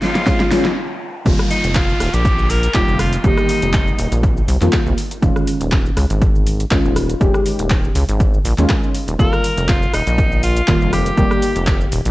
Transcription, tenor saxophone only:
0.02 0.51 F4 medium
1.51 1.77 D#4 medium
1.75 2.15 F4 loud
2.14 2.51 G4 loud
2.50 2.74 A#4 loud
2.75 2.98 G4 loud
3.00 3.18 F4 loud
3.18 3.26 F4 medium
3.24 4.23 D#4 loud
9.19 9.70 A#4 loud
9.69 9.93 F4 loud
9.94 10.40 D#4 loud
10.43 10.89 F4 loud
10.93 11.88 G4 loud

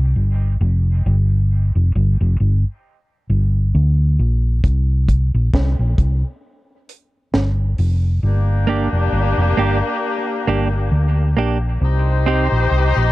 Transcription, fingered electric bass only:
0.00 0.13 C2 medium
0.16 0.58 G1 medium
0.61 1.02 F1 loud
1.06 1.72 G1 loud
1.75 1.94 F1 medium
1.95 2.19 G1 loud
2.21 2.39 F1 loud
2.40 2.63 G1 medium
3.30 3.71 G1 medium
3.75 4.16 D2 medium
4.19 4.61 A#1 medium
4.64 5.30 C2 loud
5.34 5.53 A#1 medium
5.54 5.77 C2 medium
5.79 5.97 A#1 medium
5.99 6.22 C2 medium
7.34 7.75 G1 medium
7.78 8.20 F1 medium
8.23 8.89 G1 medium
8.92 9.11 F1 medium
9.12 9.36 G1 medium
9.38 9.56 F1 medium
9.57 9.81 G1 medium
10.47 10.89 G1 medium
10.92 11.34 D2 medium
11.37 11.79 A#1 medium
11.81 12.48 C2 medium
12.52 12.70 A#1 medium
12.71 12.95 C2 medium
12.96 13.12 A#1 medium

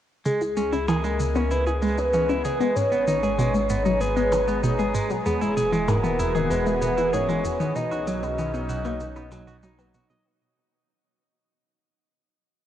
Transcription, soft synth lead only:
0.26 0.90 G#4 medium
0.88 1.52 A#4 medium
1.51 2.77 B4 loud
2.75 4.02 C#5 loud
4.01 4.95 B4 medium
5.26 5.90 G#4 medium
5.88 6.53 A#4 medium
6.51 7.15 B4 medium
7.13 7.75 C#5 loud
7.76 9.59 D#5 loud

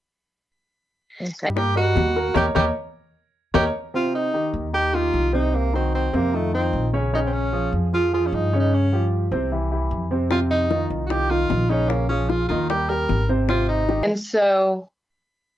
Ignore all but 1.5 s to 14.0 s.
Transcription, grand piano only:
1.56 1.72 A#3 medium
1.56 1.73 A#4 medium
1.56 1.73 A#5 medium
1.76 2.08 G3 medium
1.76 2.09 A#4 medium
1.76 2.09 D#5 medium
2.16 2.32 A#3 medium
2.16 2.32 A#4 medium
2.16 2.32 A#5 medium
2.34 2.48 A#4 loud
2.34 2.48 C#5 loud
2.34 2.48 D#5 loud
2.55 2.68 A#4 loud
2.55 2.68 C#5 loud
2.55 2.68 D#5 loud
3.54 3.67 A#4 loud
3.54 3.67 C#5 loud
3.54 3.67 D#5 loud
3.94 4.27 C3 medium
3.94 4.27 C4 medium
3.94 4.27 C5 medium
4.33 4.66 D#3 medium
4.33 4.67 D#4 medium
4.33 4.67 G4 medium
4.73 4.90 D#3 medium
4.73 4.90 D#4 medium
4.73 4.90 G4 medium
4.93 5.26 D#3 medium
4.93 5.26 D#4 medium
4.93 5.27 G4 medium
5.33 5.66 C3 medium
5.33 5.66 C4 medium
5.33 5.66 C5 medium
5.73 6.06 D#3 medium
5.73 6.06 D#4 medium
5.73 6.06 F#4 medium
6.13 6.30 C3 medium
6.13 6.30 C4 medium
6.13 6.30 C5 medium
6.33 6.50 D#3 medium
6.33 6.50 D#4 medium
6.33 6.50 F4 medium
6.54 6.86 D#3 medium
6.54 6.86 D#4 medium
6.54 6.86 F4 medium
6.93 7.09 C#3 medium
6.93 7.10 C#4 medium
6.93 7.10 C#5 medium
7.13 7.46 C#3 medium
7.13 7.46 C#4 medium
7.13 7.46 C#5 medium
7.52 7.85 F3 medium
7.52 7.85 F4 medium
7.52 7.86 G#4 medium
7.93 8.09 F3 medium
7.93 8.09 F4 medium
7.93 8.09 G#4 medium
8.13 8.45 F3 medium
8.13 8.45 F4 medium
8.13 8.46 G#4 medium
8.53 8.85 C#3 medium
8.53 8.85 C#4 medium
8.53 8.85 C#5 medium
8.92 9.25 F3 medium
8.92 9.25 F4 medium
8.92 9.25 G4 medium
9.32 9.48 C3 medium
9.32 9.48 C4 medium
9.32 9.48 C5 medium
9.52 9.68 E3 medium
9.52 9.68 E4 medium
9.52 9.68 G4 medium
9.71 10.04 E3 medium
9.71 10.04 E4 medium
9.71 10.04 G4 medium
10.11 10.27 C3 medium
10.11 10.27 C4 medium
10.11 10.28 C5 medium
10.31 10.63 C3 medium
10.31 10.64 C4 medium
10.31 10.64 C5 medium
10.70 11.03 D#3 medium
10.70 11.03 D#4 medium
10.70 11.03 F4 medium
11.10 11.26 D#3 medium
11.10 11.27 D#4 medium
11.10 11.27 F4 medium
11.30 11.63 D#3 medium
11.30 11.63 D#4 medium
11.30 11.63 F4 medium
11.70 12.03 C#3 medium
11.70 12.03 C#4 medium
11.70 12.03 C#5 medium
12.09 12.42 F3 medium
12.09 12.42 F4 medium
12.09 12.42 G#4 medium
12.50 12.66 D#3 medium
12.50 12.66 D#4 medium
12.50 12.66 D#5 medium
12.70 12.86 G3 medium
12.70 12.86 G4 medium
12.70 12.86 A#4 medium
12.89 13.22 G3 medium
12.89 13.22 G4 medium
12.89 13.22 A#4 medium
13.29 13.45 C3 medium
13.29 13.46 C4 medium
13.29 13.46 C5 medium
13.48 13.81 C3 medium
13.48 13.82 C4 medium
13.48 13.82 C5 medium
13.88 14.03 D#3 medium
13.88 14.03 D#4 medium
13.88 14.03 G4 medium

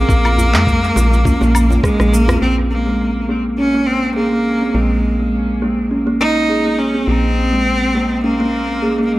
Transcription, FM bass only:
0.09 0.56 A#1 loud
0.54 0.92 F2 medium
0.96 1.36 A#1 medium
1.42 1.79 A#1 loud
2.00 2.38 A#1 loud
2.42 4.72 A#1 medium
4.74 7.05 A#1 medium
7.08 9.18 A#1 medium

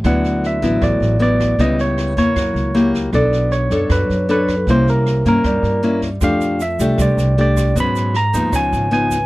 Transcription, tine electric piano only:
0.06 0.45 F#5 medium
0.46 0.84 E5 medium
0.83 1.21 D5 medium
1.22 1.61 D5 medium
1.61 1.80 D#5 medium
1.81 2.17 C#5 medium
2.18 2.91 C#5 medium
3.15 3.54 D5 medium
3.52 3.91 C#5 medium
3.92 4.30 B4 medium
4.31 4.70 B4 medium
4.71 4.89 C5 medium
4.90 5.27 A#4 medium
5.28 6.00 A#4 medium
6.24 6.62 F5 medium
6.62 7.01 E5 medium
7.02 7.40 D5 medium
7.41 7.75 D5 medium
7.80 8.18 B5 medium
8.16 8.55 A#5 medium
8.56 8.92 G#5 medium
8.93 9.25 G#5 medium

